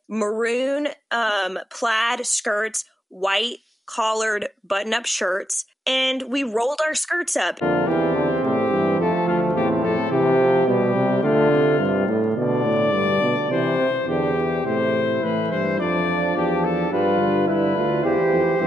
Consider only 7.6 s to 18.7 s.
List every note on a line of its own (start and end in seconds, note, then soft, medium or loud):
7.60 7.88 F2 medium
7.60 7.86 D3 medium
7.60 7.84 A#3 medium
7.60 7.89 F4 medium
7.86 8.42 E2 medium
7.86 8.14 E3 medium
7.86 8.98 C4 medium
7.86 8.43 G4 medium
8.15 8.28 D3 medium
8.43 8.73 A2 medium
8.43 8.55 C3 medium
8.43 8.98 G4 medium
8.71 8.99 G2 medium
8.71 9.01 E3 medium
8.99 9.12 F2 medium
8.99 9.55 F3 medium
8.99 9.55 A3 medium
8.99 9.27 A4 medium
9.27 9.57 D2 medium
9.27 9.40 F4 medium
9.55 9.83 E2 medium
9.55 10.10 A2 medium
9.55 10.10 C4 medium
9.55 9.68 G4 medium
9.83 9.96 F2 medium
9.83 10.10 A4 medium
10.11 10.68 C3 medium
10.11 10.38 E3 medium
10.11 10.66 G4 medium
10.39 10.66 F3 medium
10.67 10.95 B2 medium
10.67 11.22 G3 medium
10.67 11.22 G4 medium
10.95 11.22 C3 medium
11.23 11.78 D3 medium
11.23 11.50 A3 medium
11.23 12.06 F4 medium
11.51 12.07 C3 medium
11.79 12.07 G2 medium
12.07 12.35 A2 medium
12.36 12.64 B2 medium
12.36 12.89 D3 medium
12.36 13.46 D5 medium
12.64 12.95 A2 medium
12.93 13.21 G2 medium
12.93 13.49 D3 medium
13.22 13.35 B2 medium
13.50 13.86 C3 medium
13.50 13.78 E3 medium
13.50 14.07 C5 medium
13.79 13.92 C3 medium
14.07 14.61 E2 medium
14.07 14.35 D3 medium
14.07 14.65 G4 medium
14.36 14.64 E3 medium
14.65 15.19 A2 medium
14.65 15.19 C3 medium
14.65 14.78 C4 medium
14.65 15.25 C5 medium
14.95 15.78 E4 medium
15.22 15.53 A2 medium
15.22 15.78 E3 medium
15.22 15.51 B4 medium
15.52 15.82 G2 medium
15.52 15.79 C5 medium
15.79 16.36 F2 medium
15.79 16.89 F3 medium
15.79 16.90 D4 medium
15.79 16.35 D5 medium
16.36 16.91 E2 medium
16.36 16.66 G4 medium
16.64 16.92 A4 medium
16.91 17.47 G2 medium
16.91 17.18 G3 medium
16.91 17.49 F4 medium
16.91 17.47 B4 medium
17.19 18.04 D3 medium
17.47 17.75 G2 medium
17.47 17.75 E4 medium
17.47 18.05 B4 medium
17.75 18.03 D2 medium
17.75 18.03 F4 medium
18.02 18.16 E2 medium
18.02 18.58 E3 medium
18.02 18.59 G4 medium
18.02 18.67 C5 medium
18.31 18.44 F2 medium
18.58 18.67 G2 medium
18.58 18.67 E3 medium
18.58 18.67 C4 medium